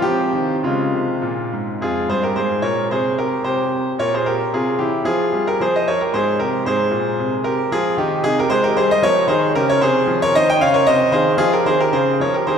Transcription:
0.02 F3 C4 G4
0.33 D#3
0.63 C#3 G#3 C4 F4
0.93 C3
1.22 A#2
1.53 G#2
1.81 F2 F4 G#4
2.09 G2 G#4 C5
2.23 G4 A#4
2.36 G#2 G#4 C5
2.62 A#2 A#4 C#5
2.89 C3 G#4 C5
3.18 G4 A#4
3.44 C3 G4 C5
3.99 A#2 A#4 C#5
4.14 G#4 C5
4.26 G4 A#4
4.53 C3 F4 G#4
4.79 E3 E4 G4
5.04 F3 F4 G#4
5.33 G3
5.47 G4 A#4
5.60 F3 G#4 C5
5.76 C5 D#5
5.88 A#4 C#5
6.01 G4 A#4
6.13 G#2 G#4 C5
6.39 C3 G4 A#4
6.65 G#2 G#4 C5
6.91 A#2
7.19 C3
7.44 G4 A#4
7.72 F3 F4 G#4
7.97 D#3 D#4 G4
8.23 C3 D#4 G#4
8.39 G4 A#4
8.49 G#3 G#4 C5
8.64 G4 A#4
8.76 G3 G#4 C5
8.91 C5 D#5
9.02 F3 A#4 C#5
9.27 D#3 G#4 C5
9.55 C#3 G4 A#4
9.69 A#4 C#5
9.81 C3 G#4 C5
10.07 F3
10.22 A#4 C#5
10.34 D#3 C5 D#5
10.50 D#5 G5
10.60 C#3 C#5 F5
10.74 A#4 C#5
10.86 C3 C5 D#5
11.11 D#3 G#4 C5
11.37 F3 F4 G#4
11.53 G4 A#4
11.65 D#3 G#4 C5
11.80 G4 A#4
11.92 C#3 G#4 C5
12.20 F3 A#4 C#5
12.34 G4 A#4
12.46 D#3 G#4 C5

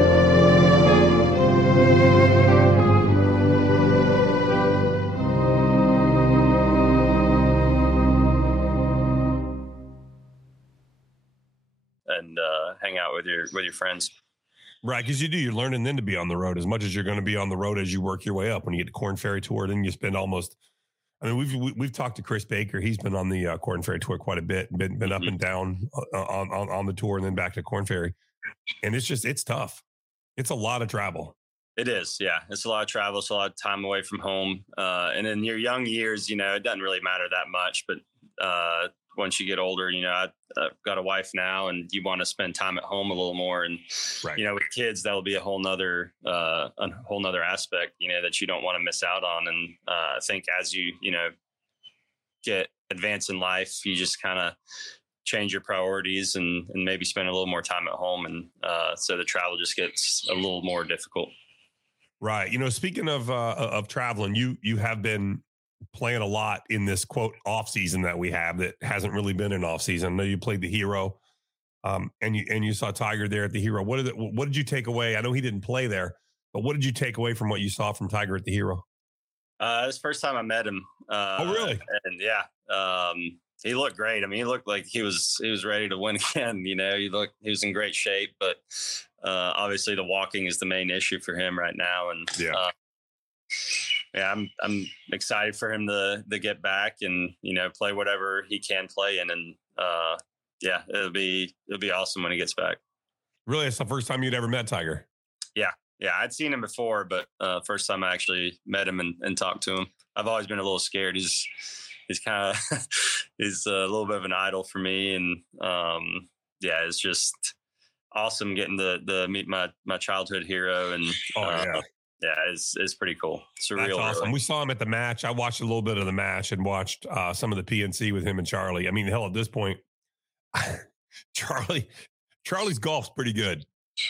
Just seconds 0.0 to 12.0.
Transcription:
Already playing: F1 F2 D3 C4 D4 F4 A#4 C5 D5
0.10 C3
0.33 F3 C4 G#4
0.59 F4
0.84 F3 A#3 C4 F4 G#4
1.11 F4
1.36 G1 G2 C3 C4 F4 C5
1.65 D3
1.92 F3
2.20 D4
2.47 F3 D4 G4
2.78 G#2 F4 G#4
3.08 G2 B2 D4 G4 B4
3.42 D3
3.76 F3
4.11 D4
4.48 F3 D4 G4
4.85 F4
5.17 C2 C3 D#3 G3 C4 D#4 G4 C5 D#5
5.25 G3
5.33 C4
5.39 D#4
5.46 G4
5.53 D#5

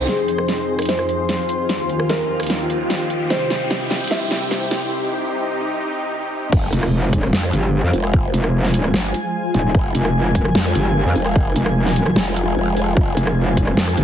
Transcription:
Already playing: D#4 C5
0.08 F2 F3 C4 F4 G#4, snare, closed hi-hat, riser
0.28 closed hi-hat
0.38 cross-stick
0.48 snare, closed hi-hat
0.79 cross-stick, closed hi-hat
0.82 closed hi-hat
0.85 C5, snare, closed hi-hat
0.89 closed hi-hat
0.99 cross-stick
1.09 closed hi-hat
1.29 snare, closed hi-hat
1.49 closed hi-hat
1.69 D#2 D#3 F4 G4, snare, closed hi-hat
1.89 closed hi-hat
2.00 cross-stick
2.09 A#4 D#5, snare, closed hi-hat
2.40 G5, cross-stick, closed hi-hat
2.43 closed hi-hat
2.46 snare, closed hi-hat
2.50 closed hi-hat
2.70 closed hi-hat
2.90 snare, closed hi-hat
3.10 closed hi-hat
3.30 C2 C3 E4 C5, snare, closed hi-hat
3.50 C5, snare, closed hi-hat
3.71 snare, closed hi-hat
3.91 snare
4.01 closed hi-hat
4.04 closed hi-hat
4.07 snare, closed hi-hat
4.11 E5, closed hi-hat
4.31 snare, closed hi-hat
4.51 snare, closed hi-hat
4.71 snare, closed hi-hat
4.91 D#4
6.52 F1 F3 G#3 F4 C5, kick, crash, impact
6.73 F1, closed hi-hat
6.83 cross-stick
7.13 kick, closed hi-hat
7.18 G#5
7.23 cross-stick
7.33 F2, snare
7.43 cross-stick
7.53 G1, closed hi-hat
7.83 F2
7.93 F1, open hi-hat
8.04 cross-stick
8.14 kick
8.34 F1, closed hi-hat
8.44 cross-stick
8.64 snare
8.74 closed hi-hat
8.84 cross-stick
8.94 G1, snare
9.14 closed hi-hat
9.54 D#1, open hi-hat
9.75 F1 A#4, kick
9.95 F1, closed hi-hat
10.05 cross-stick
10.35 kick, closed hi-hat
10.45 cross-stick
10.55 F2, snare
10.65 cross-stick
10.75 G1, closed hi-hat
11.06 F2
11.15 F1, open hi-hat
11.26 cross-stick
11.36 kick
11.56 F1, closed hi-hat
11.66 cross-stick
11.86 snare
11.96 closed hi-hat
12.06 cross-stick
12.16 F1, snare
12.36 closed hi-hat
12.56 F1
12.77 open hi-hat
12.97 F1 C5, kick
13.17 F1, closed hi-hat
13.27 cross-stick
13.57 kick, closed hi-hat
13.63 F5
13.67 cross-stick
13.77 F2, snare
13.87 cross-stick
13.97 G1, closed hi-hat

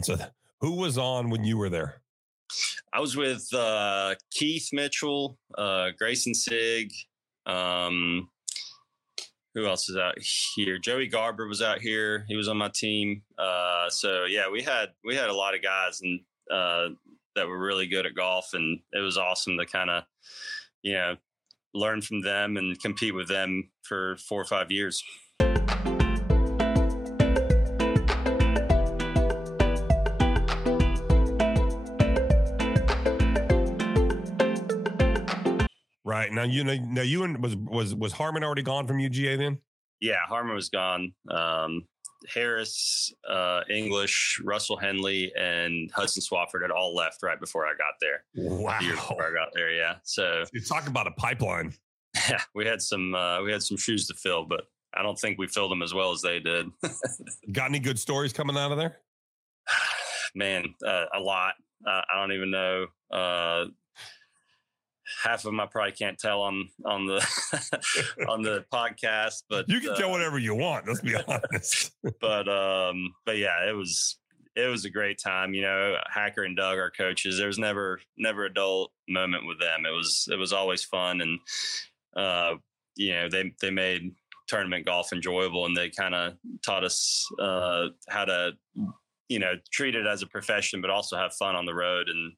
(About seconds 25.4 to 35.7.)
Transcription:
Already playing: A1 F3 G3 A3
25.40 A3 C4 F4 G4 A4 C5, kick, closed hi-hat, shaker
25.56 G1, cross-stick, shaker
25.70 clap, shaker
25.85 C4 F4 G4 A4, muted clean electric guitar stroke, shaker
26.00 G1 A3 F4 G4 C5, kick, cross-stick, closed hi-hat, shaker
26.16 shaker
26.30 A1 C4 E4 A4 B4, kick, shaker
26.46 shaker
26.60 A3 C4 E4 B4 E5, cross-stick, closed hi-hat, shaker
26.76 C4 E4 A4 B4, kick, shaker
26.90 shaker
27.06 shaker
27.20 B1 A3 C4 E4 A4 B4 D5, kick, closed hi-hat, shaker
27.36 C5, cross-stick, shaker
27.50 A1 B4, kick, shaker
27.66 shaker
27.80 A3 C4 E4 A4 B4, closed hi-hat, shaker
27.96 B1 A4, kick, shaker
28.10 cross-stick, clap, shaker
28.26 C4 E4 A4 B4 C5, muted clean electric guitar stroke, shaker
28.40 A1 A3 C4 E4 B4, closed hi-hat, shaker
28.56 D5, cross-stick, shaker
28.70 E1 E3 B3 E4 G4 B4 E5, kick, shaker
28.86 shaker
29.00 B3 E4 G4 B4, closed hi-hat, shaker
29.16 B3 E4 G4 B4 E5, kick, shaker
29.30 cross-stick, shaker
29.46 shaker
29.60 G1 B3 E4 G4 B4 D5, cross-stick, closed hi-hat, shaker
29.76 shaker
29.90 G1 E5, kick, shaker
30.06 cross-stick, shaker
30.20 B3 E4 G4 B4 G5, kick, closed hi-hat, shaker
30.36 E1, cross-stick, shaker
30.50 clap, shaker
30.66 B3 E4 G4 B4, muted clean electric guitar stroke, shaker
30.80 E1 B3 E4 G4 B4, kick, closed hi-hat, shaker
30.96 shaker
31.10 A1 A3 C4 E4 A4 B4, kick, shaker
31.26 shaker
31.40 A3 C4 E4 B4 E5, cross-stick, closed hi-hat, shaker
31.56 C4 E4 A4 B4, kick, shaker
31.70 shaker
31.86 shaker
31.99 B1 A3 C4 E4 A4 B4 D5, kick, closed hi-hat, shaker
32.16 C5, cross-stick, shaker
32.30 A1 D5, kick, shaker
32.46 shaker
32.59 A3 C4 E4 A4 B4, closed hi-hat, shaker
32.76 B1 C5, kick, shaker
32.90 cross-stick, clap, shaker
33.05 C4 E4 A4 B4 C5, muted clean electric guitar stroke, shaker
33.20 A1 A3 C4 E4 B4, closed hi-hat, shaker
33.36 D5, cross-stick, shaker
33.50 F3 G3 A3 C4 F4 G4 A4 C5, kick, shaker
33.66 shaker
33.79 A3 F4 G4 C5, closed hi-hat, shaker
33.96 C4 F4 G4 A4, kick, shaker
34.10 cross-stick, shaker
34.26 shaker
34.39 A3 C4 F4 G4 A4 C5, cross-stick, closed hi-hat, shaker
34.56 shaker
34.69 A4, shaker
34.86 cross-stick, shaker
34.99 A3 C4 F4 G4 A4 C5, kick, closed hi-hat, shaker
35.15 cross-stick, shaker
35.30 clap, shaker
35.45 C4 F4 G4 A4, muted clean electric guitar stroke, shaker
35.59 A3 F4 G4 C5, kick, cross-stick, closed hi-hat, shaker

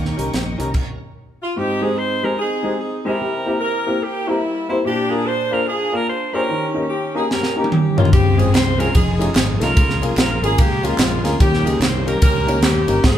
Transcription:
Already playing: D#2 D#3 A#3 C#4 D4 G4 A#4 D5 D#5 F5 G5 A#5 C#6
0.05 snare
0.17 C2 C#4 D#4 G4 A#4, closed hi-hat
0.34 A#1 D#4 C5, snare, closed hi-hat
0.58 C2 C#4 D#4 G4 A#4, closed hi-hat
0.74 kick, crash
1.42 F4
1.56 G#2 C4 D#4 G4
1.81 G#3 C4 D#4 G4 G#4
1.98 C5
2.23 G#3 C4 D#4 G4 G#4 A#4
2.39 C4 D#4 G#4
2.63 G#3 C4 D#4 G4 G#4
2.80 G#4
3.05 G#3 C4 D#4 E4 G4 G#4 A#4
3.21 C3
3.46 A#3 C4 E4 G4 A#4
3.61 E4 G4 A#4
3.86 A#3 C4 E4 G4 A#4
4.03 A#3 E4 G4
4.27 G3 A#3 C4 E4 G4 A#4
4.69 A#3 C4 E4 G4 C5
4.85 A#2 D4 G4
5.09 A#3 D4 F4 G#4 A#4
5.26 C5
5.51 A#3 D4 F4 G#4 A#4 C5
5.67 D4 F4 G#4
5.92 A#3 D4 F4 G#4 A#4
6.09 C5
6.33 A#3 C#4 D4 F4 G4 G#4 A#4 C5
6.49 D#3
6.74 A#3 C#4 D#4 G4 A#4
6.89 G4
7.15 A#3 C#4 D#4 G4 G#4 A#4
7.31 C#4 G4 A#4, snare
7.43 snare
7.55 A#3 C#4 D#4 G4 A#4
7.64 high tom
7.72 G4, mid tom
7.97 A#3 C#4 D#4 F4 G4 C#5, floor tom
8.05 floor tom
8.12 C#2 C#3 F3 G#3 C4 F4 G4 G#4, kick, ride, tambourine
8.37 G#1 G#3 C4 C#4 F4 G#4, ride, tambourine
8.54 C2 C5, snare, clap, ride, tambourine
8.78 G#3 C4 C#4 F4 G#4 A#4, ride, tambourine
8.94 F1 F3 A3 C#4 D#4 G#4, kick, ride, tambourine
9.19 A3 C#4 D#4 F4 G#4, ride, tambourine
9.35 G#1 G#4, snare, clap, ride, tambourine
9.60 C2 A3 C#4 D#4 F4 A4 A#4, snare, ride, tambourine
9.76 C#2 C#3 F3 G#3 A#3 C#4 G#4, kick, ride, tambourine
9.90 snare
10.01 C2 A#3 C#4 F4 G#4 A#4, ride, tambourine
10.16 A#1 A#4, snare, clap, ride, tambourine
10.42 G#1 A#3 C#4 F4 G#4 A#4, ride, tambourine
10.58 C#2 A#3 G4, kick, ride, tambourine
10.83 G#3 A#3 C#4 F4 G#4 A#4, ride, tambourine
10.98 A#1, snare, clap, ride, tambourine
11.23 D2 A#3 C#4 F4 G#4 A#4, snare, ride, tambourine
11.39 D#2 D#3 G3 A#3 C#4 G4, kick, ride, tambourine
11.54 snare
11.65 C#2 A#3 C#4 D#4 G4 G#4 A#4, ride, tambourine
11.80 C2 C5, snare, clap, ride, tambourine
12.05 A#3 C#4 D#4 G4 A#4, ride, tambourine
12.22 C#2 C#4 G4 A#4, kick, ride, tambourine
12.47 A#3 C#4 D#4 G4 C#5, ride, tambourine
12.62 D#2 A#3 C#4 G4, snare, clap, ride, tambourine
12.87 G1 A#3 C#4 D#4 G4 A#4, ride, tambourine
13.02 G#1 D#3 F3 G#3 A#3 C4 F4 G#4, kick, snare, crash
13.08 C4

